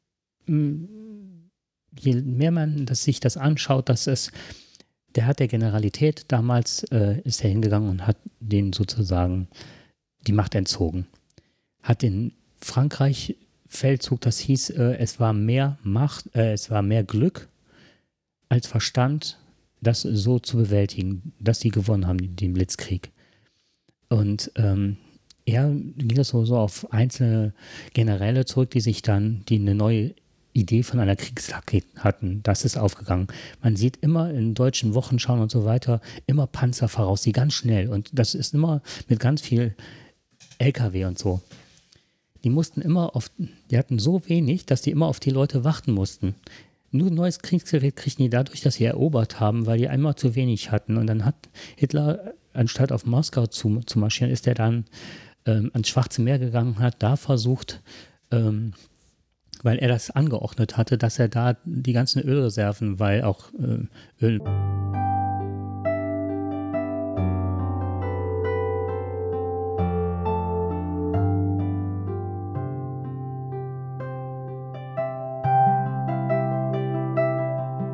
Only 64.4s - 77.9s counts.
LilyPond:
\new Staff \with { instrumentName = "Harp" } { \time 6/8 \key d \mixolydian \tempo 4. = 45 << { d''8 g''4 e''8. d''16 e''8 | d''8. c''16 b'8 b'8 c''4 | \key c \major d''8 a''4 f''8 d''4 | c''4. c''8. d''16 e''8 |
g''8. f''16 e''8 d''8 e''4 | } \\ { g,8 b8 g'8 d'8 g'8 b8 | fis,8 c'8 a'8 c'8 a'8 c'8 | f,8 a8 <d' a'>8 g,8 b8 <f' g'>8 | c8 c'8 g'8 c'8 g'8 c'8 |
c16 g16 c'16 e'16 g'16 c''16 g'16 e'16 g'16 e'16 c'16 g16 | } >> }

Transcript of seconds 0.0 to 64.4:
je mehr man das, sich das anschaut, dass es, der hat der Generalität damals, äh, ist er hingegangen und hat den sozusagen die Macht entzogen. Hat den Frankreich Feldzug, das hieß, äh, es war mehr Macht, äh, es war mehr Glück als Verstand das so zu bewältigen, dass sie gewonnen haben, den Blitzkrieg. Und ähm, er ging das so, so auf einzelne Generäle zurück, die sich dann, die eine neue Idee von einer Kriegslage hatten. Das ist aufgegangen. Man sieht immer in deutschen Wochenschauen und so weiter immer Panzer voraus, die ganz schnell. Und das ist immer mit ganz viel LKW und so. Die mussten immer auf, die hatten so wenig, dass die immer auf die Leute warten mussten nur ein neues Kriegsgerät kriegen die dadurch, dass sie erobert haben, weil die einmal zu wenig hatten. Und dann hat Hitler, anstatt auf Moskau zu, zu marschieren, ist er dann ähm, ans Schwarze Meer gegangen, hat da versucht, ähm, weil er das angeordnet hatte, dass er da die ganzen Ölreserven, weil auch äh, Öl,